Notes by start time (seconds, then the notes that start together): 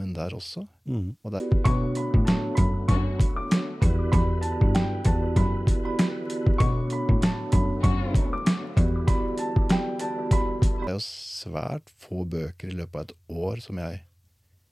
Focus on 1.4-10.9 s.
Already playing: B3 E4 F#4 G4 B4 D5
1.52 kick
1.64 B2 D3 A3 B3 D4 F#4 A4 C#5 C#6, kick, closed hi-hat
1.95 B5, closed hi-hat
2.14 A2, kick
2.25 A5, snare, closed hi-hat
2.55 F#2 B5, kick, closed hi-hat
2.88 F#2 D3 C#4 F#4 C#6, kick, closed hi-hat
3.20 kick, closed hi-hat
3.36 D6
3.51 snare, closed hi-hat
3.81 E2 D3 E3 B3 E4 F#4 G4 B4 D5, kick, closed hi-hat
4.12 E2 B3 E4 F#4 G4 D5 B5, kick, closed hi-hat
4.41 A5, closed hi-hat
4.61 G2, kick
4.75 G5, snare, closed hi-hat
5.04 E2 B3 E4 F#4 G4 D5 A5, kick, closed hi-hat
5.36 F#2 B5, kick, closed hi-hat
5.67 kick, closed hi-hat
5.83 B3 E4 F#4 G4 D5 B5
5.99 snare, closed hi-hat
6.30 closed hi-hat
6.47 kick
6.58 B2 A3 B3 D4 F#4 A4 C#5 C#6, kick, closed hi-hat
6.90 B5, closed hi-hat
7.09 A2, kick
7.22 A5, snare, closed hi-hat
7.52 F#2 B5, kick, closed hi-hat
7.82 F#2 D3 C#4 F#4 C#6, kick, closed hi-hat
8.15 kick, closed hi-hat
8.33 D6
8.46 snare, closed hi-hat
8.76 E2 E3 G3 B3 E4 F#4 G4 D5, kick, closed hi-hat
9.07 B3 E4 F#4 G4 D5 B5, kick, closed hi-hat
9.38 A5, closed hi-hat
9.56 kick
9.69 G5, snare, closed hi-hat
9.99 B3 E4 F#4 G4 D5 A5, closed hi-hat
10.31 B5, kick, closed hi-hat
10.62 kick, closed hi-hat
10.78 B3 E4 F#4 G4 D5
10.82 B5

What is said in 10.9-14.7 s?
er jo svært få bøker i løpet av et år som jeg